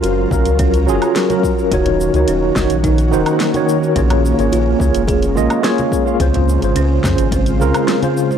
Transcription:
Already playing: F#3 C#4 F4 A#4
0.03 F#1 F#4, closed hi-hat, shaker
0.31 A#1 F#3 C#4 A#4 F5, kick, high conga, shaker
0.45 C#2, closed hi-hat, shaker
0.59 C#4, kick, closed hi-hat, shaker
0.74 closed hi-hat, shaker
0.87 F#1 F#3 C#4 F4 G#4, high conga, shaker
1.02 closed hi-hat, low woodblock, shaker
1.16 F4, snare, closed hi-hat, shaker
1.30 F#3 C#4 F4 A#4, closed hi-hat, high conga, shaker
1.43 kick, shaker
1.59 shaker
1.71 D#1 D#3 A#3 C#4 D#4 F#4 C#5, kick, closed hi-hat, high conga, shaker
1.86 closed hi-hat, low conga
2.01 shaker
2.14 C#2 D#3 D#4 F#4 C#5, closed hi-hat, high conga, shaker
2.28 D#1 C#4, closed hi-hat, shaker
2.55 F#1 D#3 D#4 F#4 C#5, kick, snare, high conga, shaker
2.70 A#1, closed hi-hat, shaker
2.84 D#4, kick, closed hi-hat, shaker
2.98 closed hi-hat, shaker
3.11 D#1 D#3 D#4 F#4 C5, high conga, shaker
3.26 closed hi-hat, low woodblock, shaker
3.40 F#4, snare, closed hi-hat, shaker
3.54 D#3 D#4 F#4 C#5, closed hi-hat, high conga, shaker
3.69 shaker
3.83 shaker
3.96 A#1 G#3 A#3 C#4 F4 G#4 C#5, kick, closed hi-hat, high conga, shaker
4.10 closed hi-hat, low conga, low woodblock
4.25 shaker
4.38 G#1 A#3 F4 G#4 C#5, closed hi-hat, high conga, shaker
4.52 A#1 F4, closed hi-hat, shaker
4.79 C#2 A#3 F4 G#4 C#5, kick, high conga, shaker
4.94 F1, closed hi-hat, shaker
5.08 G#4, kick, closed hi-hat, shaker
5.23 closed hi-hat, shaker
5.35 A#1 A#3 F4 G#4 D#5, high conga, shaker
5.50 closed hi-hat, low woodblock, shaker
5.62 A#3 F4 G#4 C#5, snare, closed hi-hat, shaker
5.78 closed hi-hat, high conga, shaker
5.92 kick, shaker
6.05 A#3 F4 G#4 F5, shaker
6.19 C#2 C#3 C4 F4 C5, kick, closed hi-hat, high conga, shaker
6.34 closed hi-hat, muted conga, low conga
6.49 shaker
6.62 G#1 C#3 F4 C5, closed hi-hat, high conga, shaker
6.76 C#2 C#4, closed hi-hat, muted conga, shaker
7.04 F2 C#3 C#4 F4 C5, kick, snare, high conga, shaker
7.18 G#1, closed hi-hat, shaker
7.32 C4, kick, closed hi-hat, muted conga, shaker
7.46 closed hi-hat, shaker
7.60 C#2 C#3 F4 A#4, high conga, shaker
7.74 closed hi-hat, muted conga, low woodblock, shaker
7.88 C4, snare, closed hi-hat, shaker
8.02 C#3 F4 C5, closed hi-hat, high conga, shaker
8.17 shaker
8.31 muted conga, shaker

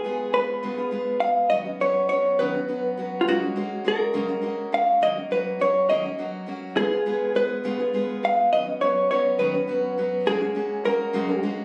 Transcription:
Already playing: G#4
0.04 G#3 B3 F4 G#4
0.33 G#3 B3 F4 G#4 B4
0.63 C#3 G#3 B3 F4 G#4
0.77 B3 F4 G#4
0.91 G#3 B3 F4 G#4
1.20 G#3 B3 F4 G#4 F5
1.50 D#3 F#3 B3 C#4 F#4 D#5
1.65 B3 C#4 F#4
1.80 F#3 B3 C#4 F#4 C#5
2.09 F#3 B3 C#4 F#4 C#5
2.39 D#3 F#3 B3 C#4 F#4 B4
2.54 B3 C#4 F#4
2.68 F#3 B3 C#4 F#4
2.97 F#3 B3 C#4 F#4
3.21 F4
3.27 F#2 C#3 G#3 A#3 C#4 F#4
3.42 G#3 A#3 C#4 F#4
3.56 G#3 A#3 C#4 F#4
3.84 G#3 A#3 C#4 F#4 A#4
4.13 F#2 C#3 G#3 A#3 C#4 F#4
4.28 G#3 A#3 C#4 F#4
4.42 G#3 A#3 C#4 F#4
4.72 G#3 A#3 C#4 F#4 F5
5.01 D#3 F#3 A#3 C#4 F#4 D#5
5.16 A#3 C#4 F#4
5.31 F#3 A#3 C#4 F#4 B4
5.59 F#3 A#3 C#4 F#4 C#5
5.89 D#3 F#3 A#3 C#4 F#4 D#5
6.04 A#3 C#4 F#4
6.18 F#3 A#3 C#4 F#4
6.46 F#3 A#3 C#4 F#4
6.76 C#3 G#3 B3 F4 G#4
6.91 B3 F4 G#4
7.06 G#3 B3 F4 G#4
7.35 G#3 B3 F4 G#4 B4
7.64 C#3 G#3 B3 F4 G#4
7.79 B3 F4 G#4
7.94 G#3 B3 F4 G#4
8.23 G#3 B3 F4 G#4 F5
8.53 D#3 F#3 B3 C#4 F#4 D#5
8.66 B3 C#4 F#4
8.81 F#3 B3 C#4 F#4 C#5
9.11 F#3 B3 C#4 F#4 C#5
9.39 D#3 F#3 B3 C#4 F#4 B4
9.54 B3 C#4 F#4
9.67 F#3 B3 C#4 F#4
9.98 F#3 B3 C#4 F#4
10.26 F#2 C#3 G#3 A#3 C#4 F#4 G#4
10.40 G#3 A#3 C#4 F#4
10.55 G#3 A#3 C#4 F#4
10.84 G#3 A#3 C#4 F#4 A#4
11.13 F#2 C#3 G#3 A#3 C#4 F#4
11.28 G#3 A#3 C#4 F#4
11.43 G#3 A#3 C#4 F#4

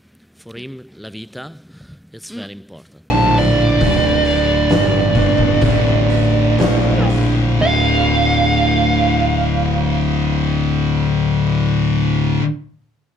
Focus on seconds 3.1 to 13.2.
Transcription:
Already playing: A#1 D2 A2 D3 G#5
3.14 A5
3.38 D5, open hi-hat
3.79 D1 D2 A2 D3, kick, open hi-hat
4.25 open hi-hat
4.69 G1, snare, open hi-hat
5.13 D2 A2 D3, kick, open hi-hat
5.38 kick
5.61 A1 D2 A2 D3, kick, open hi-hat
6.10 open hi-hat
6.58 A#1 D2 A2 D3, snare, open hi-hat
7.09 open hi-hat
7.61 D1 D2 A2 D3 F5

